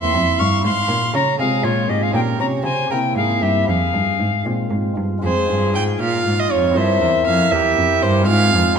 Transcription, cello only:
Already playing: E2
0.15 F2
0.40 G2
0.65 G#2
0.89 A#2
1.13 C#3
1.39 C3
1.64 A#2
1.89 G#2
2.14 A#2
2.39 C3
2.63 C#3
2.89 C3
3.15 G#2
3.41 G2
3.67 F2
3.93 G2
4.19 G#2
4.46 A#2
4.71 G#2
4.97 G2
5.23 F2
5.49 G2
5.75 G#2
6.00 A#2
6.25 G#2
6.51 F2
6.76 G2
7.01 E2
7.27 F2
7.52 E2
7.77 F2
8.02 G2
8.27 G#2
8.53 F2

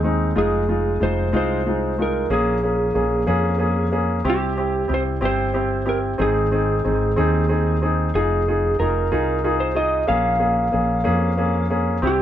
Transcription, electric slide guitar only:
0.38 G#4
1.03 C5
1.37 C5
2.02 A#4
2.33 G#4
4.30 G4
4.94 C5
5.25 C5
5.89 A#4
6.22 G#4
8.15 G#4
8.80 A#4
9.60 C5
9.76 D#5
10.08 F5
12.07 G4

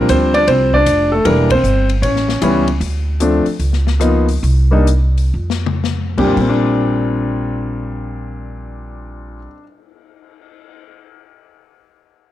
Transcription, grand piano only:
Already playing: F3 G3 D4
0.10 C4 C5
0.34 D4 D5
0.48 C4 C5
0.74 D4 D5
1.12 A3 A4
1.25 E3 G3 A#3 D4 A#4
1.51 C4 C5
2.02 C#4 C#5
2.42 E3 G3 B3 C#4
3.20 F3 A3 C4 D4
4.00 F3 A#3 B3 D#4
4.71 G3 A#3 D4 D#4
6.17 A#2 G3 C4 D4 G4
6.24 A#2
6.33 G3
6.41 C4
6.49 D4

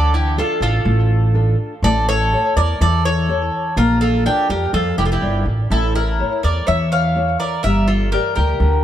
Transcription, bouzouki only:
Already playing: D5
0.15 G4
0.39 A4
0.63 A4
1.84 D5
2.09 C#5
2.57 D5
2.82 D5
3.05 C#5
3.78 A#4
4.01 A4
4.26 G4
4.50 A#4
4.74 A4
4.98 G4
5.05 A4
5.12 G4
5.72 A4
5.95 A#4
6.44 D5
6.68 E5
6.92 F5
7.40 D5
7.64 E5
7.88 A4
8.12 A#4
8.35 A#4

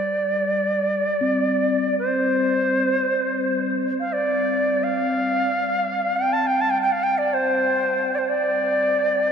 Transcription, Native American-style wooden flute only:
Already playing: D5
1.99 C5
4.00 F5
4.13 D5
4.84 F5
6.16 G5
6.33 A5
6.47 G5
6.61 A5
6.70 G5
6.81 G5
6.92 F5
7.03 G5
7.18 D5
7.34 C5
8.15 C5 D5
8.29 D5

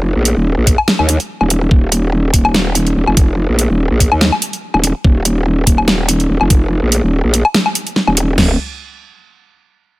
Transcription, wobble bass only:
Already playing: F1
0.16 A#1
0.37 D#1
0.57 A#1
0.99 D#2
1.41 D#1
1.71 D#1
2.34 D#1
2.96 D#1
3.07 F1
3.49 A#1
3.70 D#1
3.91 A#1
4.12 D#2
4.74 D#1
5.04 D#1
5.67 D#1
6.29 D#1
6.41 F1
6.82 A#1
7.03 D#1
7.24 A#1
8.08 D#1
8.38 D#1

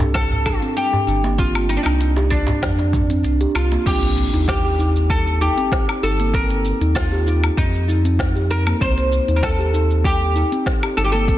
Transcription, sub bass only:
Already playing: C2
1.07 G1
1.86 C2
2.62 F2
3.24 C2
3.55 C2
3.86 C2
4.34 D#2
6.03 G1
6.81 D#2
7.57 F2
8.81 C2
9.28 D#2
10.97 G1

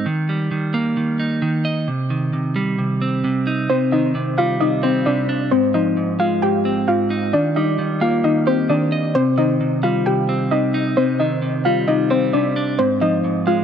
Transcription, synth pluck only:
3.70 C4 C5
3.92 D#4 D#5
4.38 F4 F5
4.60 D#4 D#5
4.83 C4 C5
5.06 D4 D5
5.51 C4 C5
5.74 D#4 D#5
6.20 F4 F5
6.42 G4 G5
6.88 F4 F5
7.33 D4 D5
7.56 D#4 D#5
8.01 F4 F5
8.24 D#4 D#5
8.47 C4 C5
8.70 D4 D5
9.15 C4 C5
9.38 D#4 D#5
9.83 F4 F5
10.06 G4 G5
10.51 D#4 D#5
10.97 C4 C5
11.20 D#4 D#5
11.65 F4 F5
11.88 D#4 D#5
12.11 C4 C5
12.33 D4 D5
12.79 C4 C5
13.01 D#4 D#5
13.47 F4 F5

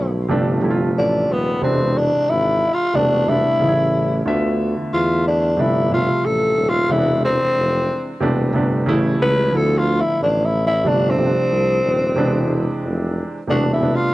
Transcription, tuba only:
Already playing: B1
0.30 G1
0.96 A1
1.30 D#1
1.62 E1
2.15 G#1
2.28 G#1
2.94 E1
3.47 A1
3.60 A1
4.26 D2
4.79 E2
4.93 E2
5.59 G1
6.11 A1
6.25 A1
6.57 D#1
6.90 E1
7.42 F1
7.56 F1
8.22 E1
8.55 G1
8.87 A1
9.21 C#2
9.54 D2
10.06 A1
10.20 A1
10.86 G1
11.38 C2
11.51 C2
11.85 D#1
12.17 E1
12.70 F1
12.83 F1
13.49 E1
14.01 A1

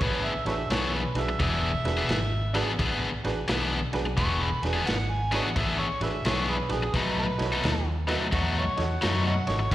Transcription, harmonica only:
0.02 B4
0.25 E5
0.47 A4 C#5 E5
0.70 F#4 A4 C#5
0.94 B4
1.18 E5
1.42 E5
4.18 C#6
4.41 B5
4.65 G#5
4.86 F#5
5.11 G#5
5.35 C#5 D#5 F#5
5.57 E5
5.79 C#5
6.03 E5
6.26 C#5
6.49 E4 G#4 B4
6.71 G#4
6.94 B4
7.19 B4
8.34 C#5 D#5 F#5
8.58 C#5
8.83 F#5
9.05 C#5
9.26 C#5 D#5 F#5
9.49 C#5

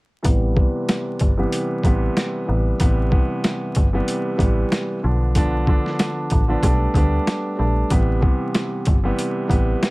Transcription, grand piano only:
0.23 C3 E3 G3 B3
0.55 C3 E3 G3 B3
1.37 C3 E3 G3 B3
1.85 C3 E3 G3 B3
2.46 C3 E3 G3 B3
2.79 C3 E3 G3 B3
3.10 C3 E3 G3 B3
3.93 C3 E3 G3 B3
4.37 C3 E3 G3 B3
5.03 D3 F3 B3 D4
5.35 D3 F3 B3 D4
5.67 D3 F3 B3 D4
6.48 D3 F3 B3 D4
6.63 G3 A3 B3 D4
6.95 G3 A3 B3 D4
7.57 G3 A3 B3 D4
7.90 C3 E3 G3 B3
8.21 C3 E3 G3 B3
9.04 C3 E3 G3 B3
9.48 C3 E3 G3 B3

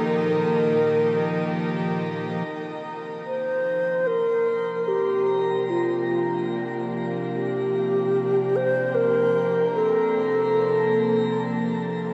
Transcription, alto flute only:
0.06 A#4
3.26 C5
4.07 A#4
4.88 G4
5.70 F4
7.33 G4
8.56 C5
8.95 A#4
9.76 A4

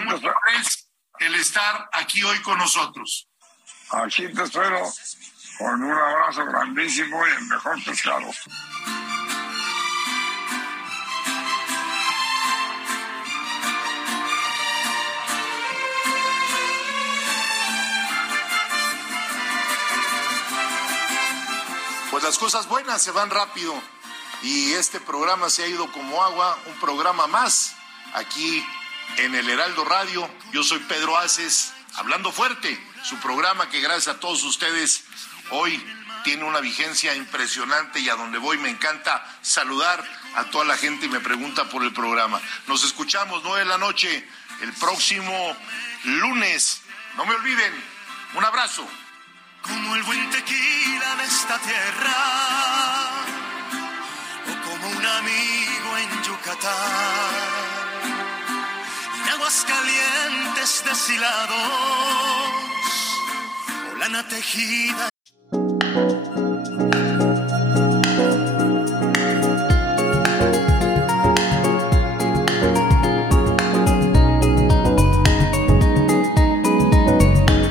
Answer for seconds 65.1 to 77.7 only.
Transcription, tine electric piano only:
65.52 F#3 B3 C#4 D#4 G#4
65.95 F#3 B3 C#4 D#4 B4
66.36 F#3 B3 C#4 D#4 G#4
66.78 F#3 B3 C#4 D#4 G#4
67.19 F#3 B3 C#4 D#4 G#4
67.74 F#3 B3 C#4 D#4 G#4
68.17 F#3 B3 C#4 D#4 B4
68.58 F#3 B3 C#4 D#4 G#4
69.01 F#3 B3 C#4 D#4 G#4
69.41 F#3 B3 C#4 D#4 G#4
69.97 F#3 A#3 C#4 F4 G#4
70.40 F#3 A#3 C#4 F4 A#4
70.80 F#3 A#3 C#4 F4 G#4
71.23 F#3 A#3 C#4 F4 G#4
71.63 F#3 A#3 C#4 F4 G#4
72.19 F#3 A#3 C#4 F4 G#4
72.62 F#3 A#3 C#4 F4 A#4
73.02 F#3 A#3 C#4 F4 G#4
73.30 F#3 A#3 C#4 F4 G#4
73.73 F#3 A#3 C#4 F4 G#4
73.86 F#3 B3 C#4 D#4 G#4
74.41 F#3 B3 C#4 D#4 G#4
74.84 F#3 B3 C#4 D#4 B4
75.25 F#3 B3 C#4 D#4 G#4
75.68 F#3 B3 C#4 D#4 G#4
76.08 F#3 B3 C#4 D#4 G#4
76.64 F#3 B3 C#4 D#4 G#4
77.06 F#3 B3 C#4 D#4 B4
77.47 F#3 B3 C#4 D#4 G#4

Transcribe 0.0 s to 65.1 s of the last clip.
mucho, Andrés, el estar aquí hoy con nosotros. Aquí te espero con un abrazo grandísimo y el mejor pescado. Pues las cosas buenas se van rápido. y este programa se ha ido como agua, un programa más aquí en el Heraldo Radio. Yo soy Pedro Aces, hablando fuerte, su programa que gracias a todos ustedes hoy tiene una vigencia impresionante y a donde voy me encanta saludar a toda la gente y me pregunta por el programa. Nos escuchamos nueve de la noche el próximo lunes. No me olviden. Un abrazo. Como el buen tequila de esta tierra, o como un amigo en Yucatán, en aguas calientes deshilados, o lana tejida